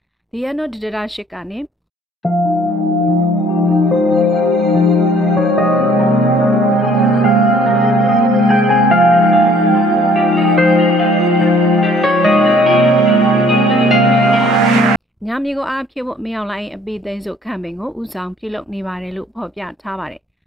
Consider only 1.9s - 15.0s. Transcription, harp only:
2.25 F5
3.91 C5
5.37 C#5
5.58 D#5
7.24 F5
8.50 G5
8.69 G#5
8.91 F5
10.57 C5
12.03 C#5
12.24 D#5
13.91 F5

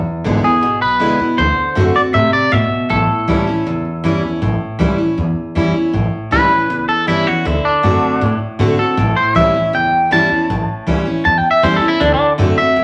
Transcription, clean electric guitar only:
0.44 G#4
0.82 B4
1.38 C5
1.96 D5
2.14 E5
2.33 D5
2.52 E5
2.90 A4
6.32 B4
6.89 A4
7.08 E4
7.27 F#4
7.46 E4
7.65 D4
8.79 A4
9.17 C5
9.36 E5
9.75 G5
10.12 A5
11.25 A5
11.38 G5
11.51 E5
11.63 C5
11.76 A4
11.88 E4
12.00 D4
12.14 D4
12.58 E5

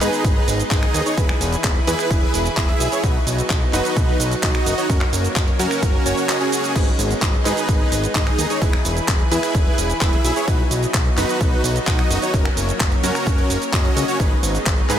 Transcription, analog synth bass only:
0.01 G#2
0.24 G#1
0.48 G#1
0.71 G#1
0.94 D#2
1.18 E1
1.41 E1
1.64 E1
1.87 E2
2.11 E1
2.34 E1
2.57 E1
2.80 B1
3.04 B1
3.27 B1
3.50 B1
3.73 F#1
3.97 B1
4.20 B1
4.43 B1
4.66 F#1
4.90 F#1
5.13 F#1
5.36 F#1
5.59 F#2
5.83 F#1
6.06 F#1
6.76 G#1
6.99 G#1
7.22 G#1
7.45 G#2
7.69 G#1
7.92 G#1
8.15 G#1
8.38 D#2
8.62 E1
8.85 E1
9.08 E1
9.31 E2
9.55 E1
9.78 E1
10.01 E1
10.24 B1
10.48 B1
10.71 B1
10.94 B1
11.17 F#1
11.41 B1
11.64 B1
11.87 B1
12.10 F#1
12.34 F#1
12.57 F#1
12.80 F#1
13.03 F#2
13.27 F#1
13.50 F#1
13.73 F#1
13.97 C#2
14.20 G#1
14.43 G#1
14.66 G#1
14.90 G#2

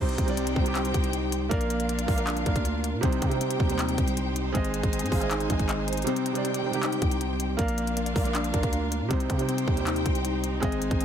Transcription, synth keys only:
0.00 C4
0.37 C4
0.75 D#4
1.51 A#3
1.89 A#3
2.27 D4
3.03 C4
3.41 C4
3.79 D#4
4.54 C4
4.93 C4
5.31 D#4
6.07 C4
6.45 C4
6.83 D#4
7.59 A#3
7.97 A#3
8.34 D4
9.11 C4
9.49 C4
9.87 D#4
10.62 C4
11.01 C4

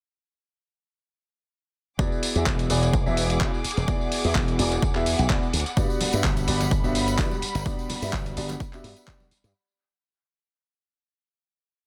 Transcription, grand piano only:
1.98 B3 E4 F#4 G#4 D5
2.35 B3 E4 F#4 G#4 E5
2.69 B3 E4 F#4 G#4 D5
3.06 B3 E4 F#4 G#4 E5
3.40 B3 E4 F#4 G#4 D5
3.87 B3 E4 F#4 G#4 D5
4.24 B3 E4 F#4 G#4 E5
4.58 B3 E4 F#4 G#4 D5
4.95 B3 E4 F#4 G#4 E5
5.29 B3 E4 F#4 G#4 D5
5.76 B3 D4 F#4 G4 D5
6.13 B3 D4 F#4 G4 E5
6.47 B3 D4 F#4 G4 D5
6.83 B3 D4 F#4 G4 E5
7.18 B3 D4 F#4 G4 D5
7.65 B3 D4 F#4 G4 D5
8.02 B3 D4 F#4 G4 E5
8.36 B3 D4 F#4 G4 D5
8.73 B3 D4 F#4 G4 E5
9.08 B3 D4 F#4 G4 D5

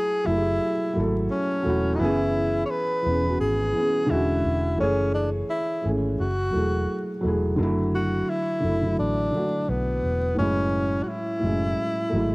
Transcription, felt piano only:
Already playing: F#3 A3 E4 G#5
0.24 F#3 A3
0.28 E4 G4
0.37 G#4
0.93 F#3 A3
0.97 E4 A4
1.63 F#3 A3
1.67 E4 F#4
1.98 E3 B3
2.02 C#4 G#4
3.02 E3 B3
3.07 C#4 G#4
3.23 E3 B3
3.27 C#4 F#4
3.72 E3 B3
3.77 C#4 G#4
4.06 D3 G#3
4.11 C#4 F#4
4.76 E3 A3
4.81 G#4 C#5
5.82 E3 A3
5.86 C#4 G#4
6.50 F#3 A3
6.55 E4 G#4
7.21 F#3 A3
7.25 E4 G#4
7.56 D3 F#3
7.60 A3 E4
8.60 D3 F#3
8.65 A3 E4
8.81 D3 F#3
8.86 A3 E4
9.31 D3 F#3
9.35 A3 F#4
10.35 A2 F#3
10.39 G#3 E4
11.39 A2 F#3
11.44 G#3 C#4
12.10 F#3 A3
12.14 G#3 E4

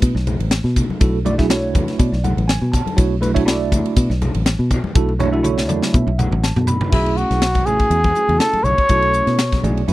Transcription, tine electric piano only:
Already playing: A3 D4 E4 F#4 B4
1.00 A3 D4 E4 F#4 A4
1.25 A3 D4 E4 F#4 D5
1.38 A3 D4 E4 F#4 G#4
1.49 A3 D4 E4 F#4 C#5
1.74 B4
1.99 D5
2.24 F#5
2.48 G#5
2.72 A5
2.96 A3 D4 E4 F#4 C#5
3.21 A3 D4 E4 F#4 B4
3.34 A3 D4 E4 F#4 C#5
3.45 A3 D4 E4 F#4 D5
4.95 A3 D4 E4 F#4 A4
5.19 A3 D4 E4 F#4 C#5
5.32 A3 D4 E4 F#4 A4
5.42 A3 D4 E4 F#4 C#5
5.68 D5
5.93 E5
6.19 F#5
6.44 A5
6.67 B5
6.92 A3 C#4 E4 F#4 G#4
7.65 A3 C#4 E4 F#4 G#4
8.16 A3 C#4 E4 F#4 G#4
8.90 A3 C#4 E4 F#4 A4
9.63 A3 C#4 E4 F#4 G#4 D5
9.87 A3 C#4 E4 F#4 B4 E5

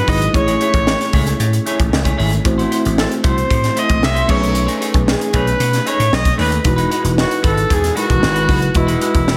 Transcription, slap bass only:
0.08 G#1
0.34 A1
0.74 A1
1.14 C#2
1.39 A2
1.80 A1
1.93 C#2
2.19 G#1
2.45 A1
2.86 A1
3.24 C2
3.50 A2
3.90 A1
4.03 C2
4.29 B1
4.94 B1
5.34 B1
5.60 B2
5.99 A2
6.12 B1
6.39 D#2
6.65 E1
7.04 E1
7.44 G#1
7.70 E2
8.10 E1
8.23 G#1
8.49 F#1
8.75 E1
9.14 E1

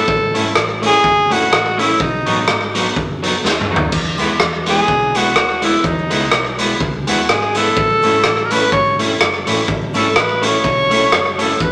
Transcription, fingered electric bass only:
0.08 A1
0.35 G#1
0.56 A1
1.05 F#1
1.52 A1
2.00 B1
2.27 A1
2.49 G#1
2.97 F#1
3.44 D#2
3.93 E2
4.19 D#2
4.41 E2
4.88 B1
5.36 D#2
5.84 E2
6.12 C#2
6.33 B1
6.81 C#2
7.09 D#2
7.29 G#1
7.77 A1
8.04 G#1
8.25 A1
8.72 G#1
9.21 F#1
9.47 A1
9.68 A1
9.95 G#1
10.16 A1
10.65 B1
11.12 F#1
11.61 E2

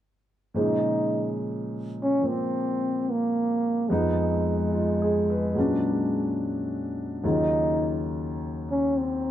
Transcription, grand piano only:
0.54 A#2 C#3 F3 G#3 C5
2.21 F3 A#3 C4
3.90 F2 F3 G#3 B3 D#4
4.72 F4
5.02 G#4
5.30 B4
5.55 A#2 F#3 G#3 C#4
5.60 D4
7.24 D#2 C#3 D#3 F#3 F4

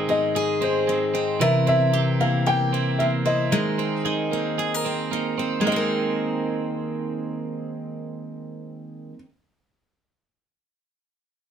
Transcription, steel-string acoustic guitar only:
Already playing: G#2 C4 G#4
0.09 D#4
0.36 G#4
0.62 D#4
0.89 C4
1.15 D#4
1.41 C3 A#4
1.67 E4
1.93 C4
2.21 E4
2.46 A#4
2.74 E4
3.00 C4
3.26 E4
3.52 G#3 A#4
3.79 C4
4.05 D#4
4.33 C4
4.59 G#4
4.74 A#4
4.86 C4
5.13 D#4
5.39 C4
5.61 G#3
5.67 D#4
5.72 C4
5.76 A#4

